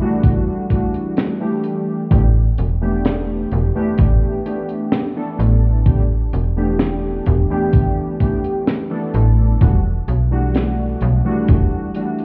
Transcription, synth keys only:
0.00 0.65 E3 medium
0.00 0.65 G3 medium
0.00 0.65 A3 medium
0.00 0.65 D4 medium
0.00 0.65 F#4 loud
0.70 1.35 E3 medium
0.70 1.35 G3 medium
0.70 1.36 A3 medium
0.70 1.36 D4 medium
0.70 1.36 F#4 medium
1.40 2.05 E3 medium
1.40 2.05 G3 medium
1.40 2.05 A3 medium
1.40 2.06 D4 medium
1.40 2.06 G4 medium
2.10 2.29 E3 medium
2.10 2.29 A3 medium
2.10 2.29 B3 medium
2.10 2.30 D4 medium
2.10 2.30 G4 medium
2.81 3.69 E3 medium
2.81 3.70 A3 medium
2.81 3.70 B3 medium
2.81 3.70 D4 medium
2.81 3.70 G4 medium
3.75 4.40 E3 medium
3.75 4.40 A3 medium
3.75 4.40 B3 medium
3.75 4.40 D4 medium
3.75 4.40 G4 loud
4.45 5.10 E3 medium
4.45 5.10 A3 medium
4.45 5.11 B3 medium
4.45 5.11 D4 medium
4.45 5.11 G4 medium
5.16 5.80 E3 medium
5.16 5.81 A3 medium
5.16 5.81 B3 medium
5.16 5.81 D4 medium
5.16 5.81 A4 medium
5.86 6.04 E3 medium
5.86 6.04 A3 medium
5.86 6.05 B3 medium
5.86 6.05 D4 medium
5.86 6.05 G4 medium
6.56 7.45 E3 medium
6.56 7.45 A3 medium
6.56 7.45 B3 medium
6.56 7.45 D4 medium
6.56 7.45 G4 medium
7.50 8.15 E3 medium
7.50 8.15 A3 medium
7.50 8.15 B3 medium
7.50 8.15 D4 medium
7.50 8.15 G4 loud
8.20 8.85 E3 medium
8.20 8.85 A3 medium
8.20 8.85 B3 medium
8.20 8.86 D4 medium
8.20 8.86 G4 medium
8.90 9.55 E3 medium
8.90 9.55 A3 medium
8.90 9.55 B3 medium
8.90 9.56 D4 medium
8.90 9.56 A4 medium
9.60 9.79 E3 medium
9.60 9.79 G3 medium
9.60 9.79 A3 medium
9.60 9.80 D4 medium
9.60 9.80 F#4 medium
10.31 11.19 E3 medium
10.31 11.19 G3 medium
10.31 11.20 A3 medium
10.31 11.20 D4 medium
10.31 11.20 F#4 medium
11.24 11.89 E3 medium
11.24 11.90 G3 medium
11.24 11.90 A3 medium
11.24 11.90 D4 medium
11.24 11.90 F#4 loud
11.95 12.24 E3 medium
11.95 12.24 G3 medium
11.95 12.24 A3 medium
11.95 12.24 D4 medium
11.95 12.24 F#4 medium

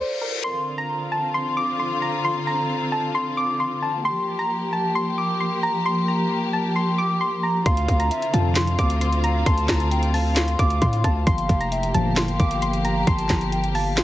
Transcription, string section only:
0.44 4.01 D3 medium
0.44 4.01 C4 medium
0.44 4.01 F4 loud
4.05 7.62 F3 medium
4.05 7.62 A#3 medium
4.05 7.62 G4 loud
7.66 11.23 D3 medium
7.66 11.23 C4 medium
7.66 11.23 F4 loud
11.27 14.03 F3 medium
11.27 14.03 A#3 medium
11.27 14.03 G4 loud

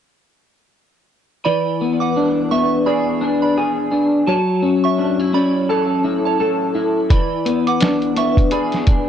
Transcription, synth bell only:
1.45 1.79 D5 medium
1.45 1.78 B5 medium
2.00 2.35 F#5 soft
2.00 2.34 D6 medium
2.51 2.72 E5 medium
2.51 2.71 C#6 medium
2.86 3.07 D5 medium
2.86 3.06 B5 medium
3.42 3.57 D5 soft
3.42 3.56 B5 medium
4.27 4.62 C#5 medium
4.27 4.61 A5 medium
4.84 5.18 E5 medium
4.84 5.18 C#6 medium
5.34 5.54 D5 medium
5.34 5.54 B5 medium
5.70 5.90 C#5 soft
5.70 5.90 A5 medium
6.25 6.40 C#5 soft
6.25 6.39 A5 medium
7.10 7.44 D5 medium
7.10 7.44 B5 medium
7.67 8.01 F#5 soft
7.67 8.01 D6 medium
8.17 8.37 E5 medium
8.17 8.37 C#6 medium
8.52 8.73 D5 soft
8.52 8.72 B5 medium

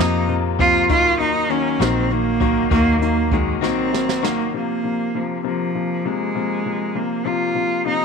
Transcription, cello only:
0.00 0.30 D#4 medium
0.60 0.88 F4 loud
0.91 1.19 F4 loud
1.21 1.52 D#4 loud
1.50 1.82 C#4 medium
1.81 2.13 C4 medium
2.12 2.71 A#3 loud
2.71 2.99 A#3 loud
3.01 3.34 A#3 loud
3.32 3.62 G#3 medium
3.62 4.25 C4 medium
4.24 4.53 A#3 medium
4.55 5.17 A#3 medium
5.16 5.45 F3 medium
5.46 6.07 F3 medium
6.06 6.97 G#3 medium
6.96 7.28 A#3 medium
7.27 7.86 F4 medium
7.87 8.05 D#4 medium

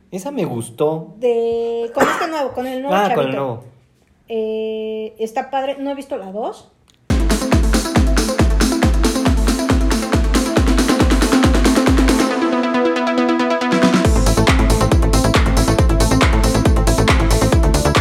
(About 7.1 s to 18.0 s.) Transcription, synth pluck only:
7.20 7.27 E4 medium
7.31 7.36 A3 medium
7.41 7.46 C4 medium
7.52 7.60 E4 medium
7.63 7.68 A3 medium
7.74 7.79 C4 medium
7.85 7.92 E4 medium
7.96 8.01 C4 medium
8.07 8.14 E4 medium
8.18 8.23 A3 medium
8.28 8.33 C4 medium
8.39 8.47 E4 medium
8.50 8.55 A3 medium
8.61 8.66 C4 medium
8.72 8.79 E4 medium
8.83 8.88 C4 medium
8.94 9.01 E4 medium
9.04 9.09 A3 medium
9.15 9.20 C4 medium
9.26 9.34 E4 medium
9.37 9.42 A3 medium
9.48 9.53 C4 medium
9.59 9.66 E4 medium
9.70 9.75 C4 medium
9.81 9.88 E4 medium
9.91 9.96 A3 medium
10.02 10.07 C4 medium
10.13 10.21 E4 medium
10.24 10.29 A3 medium
10.35 10.40 C4 medium
10.46 10.53 E4 medium
10.57 10.62 C4 medium
10.68 10.75 E4 medium
10.78 10.83 A3 medium
10.89 10.94 C4 medium
11.00 11.05 C4 medium
11.11 11.19 E4 medium
11.22 11.27 A3 medium
11.33 11.38 C4 medium
11.44 11.49 C4 medium
11.55 11.62 E4 medium
11.65 11.70 A3 medium
11.76 11.81 C4 medium
11.87 11.92 C4 medium
11.98 12.05 E4 medium
12.09 12.14 A3 medium
12.20 12.25 C4 medium
12.31 12.36 B3 medium
12.42 12.49 E4 medium
12.53 12.57 B3 medium
12.63 12.71 E4 medium
12.74 12.79 B3 medium
12.85 12.92 E4 medium
12.96 13.01 B3 medium
13.07 13.14 E4 medium
13.18 13.23 B3 medium
13.29 13.36 E4 medium
13.39 13.44 B3 medium
13.50 13.58 E4 medium
13.61 13.66 B3 medium
13.72 13.79 E4 medium
13.83 13.88 B3 medium
13.94 14.01 E4 medium
14.05 14.10 A3 medium
14.15 14.20 C4 medium
14.26 14.34 E4 medium
14.37 14.42 A3 medium
14.48 14.53 C4 medium
14.59 14.66 E4 medium
14.70 14.75 A3 medium
14.81 14.86 C4 medium
14.92 14.99 E4 medium
15.02 15.07 A3 medium
15.13 15.18 C4 medium
15.24 15.32 E4 medium
15.35 15.40 A3 medium
15.46 15.51 C4 medium
15.57 15.64 E4 medium
15.68 15.73 A3 medium
15.79 15.83 C4 medium
15.89 15.97 E4 medium
16.00 16.05 A3 medium
16.11 16.16 C4 medium
16.22 16.29 E4 medium
16.33 16.38 A3 medium
16.43 16.49 C4 medium
16.54 16.62 E4 medium
16.65 16.70 A3 medium
16.76 16.81 C4 medium
16.87 16.95 E4 medium
16.98 17.03 A3 medium
17.09 17.14 C4 medium
17.20 17.27 E4 medium
17.31 17.36 A3 medium
17.41 17.46 C4 medium
17.52 17.60 E4 medium
17.63 17.68 A3 medium
17.74 17.79 D4 medium
17.85 17.92 E4 medium
17.96 18.00 A3 medium

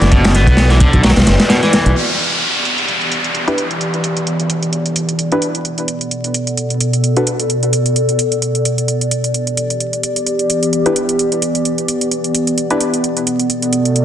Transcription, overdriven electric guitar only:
0.00 0.11 E3 medium
0.12 0.34 B2 medium
0.35 0.69 B3 medium
0.71 0.80 E3 medium
0.81 1.03 D3 medium
1.04 1.10 F#3 medium
1.50 1.59 B2 loud
1.63 1.95 E3 medium

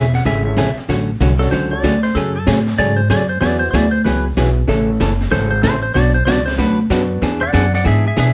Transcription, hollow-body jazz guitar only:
0.25 0.46 C#3 medium
0.25 0.46 E3 medium
0.25 0.46 A3 medium
0.25 0.46 C#4 medium
0.25 0.47 G#4 medium
0.57 0.69 C#3 medium
0.57 0.69 E3 medium
0.57 0.69 A3 medium
0.57 0.69 C#4 medium
0.57 0.69 G#4 medium
0.89 1.10 D3 medium
0.89 1.10 F#3 medium
0.89 1.10 A3 medium
0.89 1.10 C#4 medium
0.89 1.10 F#4 medium
1.20 1.32 D3 medium
1.20 1.32 F#3 medium
1.20 1.32 A3 medium
1.20 1.32 C#4 medium
1.20 1.32 F#4 medium
1.52 1.73 D3 medium
1.52 1.73 F#3 medium
1.52 1.73 A3 medium
1.52 1.73 C#4 medium
1.52 1.73 F#4 medium
1.83 1.95 D3 medium
1.83 1.95 F#3 medium
1.83 1.95 A3 medium
1.83 1.95 C#4 medium
1.83 1.95 F#4 medium
2.16 2.37 C#3 medium
2.16 2.37 F#3 medium
2.16 2.37 A3 medium
2.16 2.37 C#4 medium
2.16 2.37 G#4 medium
2.47 2.58 C#3 medium
2.47 2.58 F#3 medium
2.47 2.59 A3 medium
2.47 2.58 C#4 medium
2.47 2.59 G#4 medium
2.79 3.00 C#3 medium
2.79 2.99 F#3 medium
2.79 3.00 A3 medium
2.79 3.00 C#4 medium
2.79 3.00 G#4 medium
3.10 3.21 C#3 medium
3.10 3.21 F#3 medium
3.10 3.21 A3 medium
3.10 3.22 C#4 medium
3.10 3.22 G#4 medium
3.41 3.62 E3 medium
3.41 3.62 F#3 medium
3.41 3.63 B3 medium
3.41 3.63 E4 medium
3.41 3.63 G#4 medium
3.74 3.85 E3 medium
3.74 3.85 F#3 medium
3.74 3.85 B3 medium
3.74 3.86 E4 medium
3.74 3.85 G#4 medium
4.05 4.26 E3 medium
4.05 4.26 F#3 medium
4.05 4.26 B3 medium
4.05 4.26 E4 medium
4.05 4.27 G#4 medium
4.37 4.48 E3 medium
4.37 4.48 F#3 medium
4.37 4.48 B3 medium
4.37 4.48 E4 medium
4.37 4.49 G#4 medium
4.68 4.89 C#3 medium
4.68 4.89 E3 medium
4.68 4.89 A3 medium
4.68 4.89 C#4 medium
4.68 4.90 A4 medium
5.00 5.12 C#3 medium
5.00 5.12 E3 medium
5.00 5.12 A3 medium
5.00 5.12 C#4 medium
5.00 5.12 A4 medium
5.31 5.52 C#3 medium
5.31 5.52 E3 medium
5.31 5.52 A3 medium
5.31 5.53 C#4 medium
5.31 5.53 A4 medium
5.63 5.75 C#3 medium
5.63 5.75 E3 medium
5.63 5.75 A3 medium
5.63 5.75 C#4 medium
5.63 5.75 A4 medium
5.95 6.16 B2 medium
5.95 6.16 F#3 medium
5.95 6.16 B3 medium
5.95 6.16 D4 medium
5.95 6.16 F#4 medium
6.27 6.38 B2 medium
6.27 6.38 F#3 medium
6.27 6.38 B3 medium
6.27 6.39 D4 medium
6.27 6.39 F#4 medium
6.58 6.79 B2 medium
6.58 6.79 F#3 medium
6.58 6.79 B3 medium
6.58 6.80 D4 medium
6.58 6.80 F#4 medium
6.90 7.02 B2 medium
6.90 7.02 F#3 medium
6.90 7.02 B3 medium
6.90 7.02 D4 medium
6.90 7.02 F#4 medium
7.22 7.43 E3 medium
7.22 7.43 B3 medium
7.22 7.43 D4 medium
7.22 7.43 G#4 medium
7.53 7.65 E3 medium
7.53 7.65 B3 medium
7.53 7.65 D4 medium
7.53 7.65 G#4 medium
7.85 8.06 E3 medium
7.85 8.06 B3 medium
7.85 8.06 D4 medium
7.85 8.06 G#4 medium
8.17 8.28 E3 medium
8.17 8.28 B3 medium
8.17 8.29 D4 medium
8.17 8.29 G#4 medium

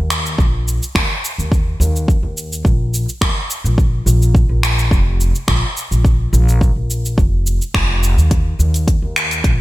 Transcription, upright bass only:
0.00 0.35 D#2 medium
0.39 0.78 A#1 medium
0.95 1.08 D#2 medium
1.38 1.77 D#2 medium
1.80 2.19 D#2 medium
2.23 2.61 D#2 medium
2.65 3.04 A#1 medium
3.21 3.34 D#2 medium
3.64 4.03 A#1 medium
4.06 4.46 A#1 medium
4.49 4.88 A#1 medium
4.91 5.31 F1 medium
5.48 5.60 A#1 medium
5.91 6.29 A#1 medium
6.33 6.72 A#1 medium
6.76 7.14 A#1 medium
7.18 7.57 F1 medium
7.75 8.14 F1 medium
8.18 8.56 D#2 medium
8.59 8.98 D#2 medium
9.02 9.41 D#2 medium
9.44 9.61 A#1 medium

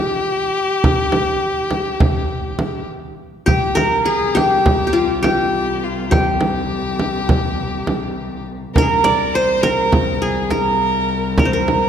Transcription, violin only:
0.00 2.89 G4 medium
3.48 3.78 G4 medium
3.76 4.04 A#4 medium
4.05 4.36 G#4 medium
4.35 5.23 G4 medium
5.24 5.86 G4 medium
5.84 6.13 F4 medium
6.11 8.46 G4 medium
8.74 8.84 A#4 medium
8.82 8.90 G#4 medium
8.89 9.36 A#4 medium
9.34 9.63 C5 medium
9.62 10.24 A#4 medium
10.22 10.52 G#4 medium
10.50 11.38 A#4 medium
11.38 11.51 A#4 medium
11.53 11.88 A#4 medium

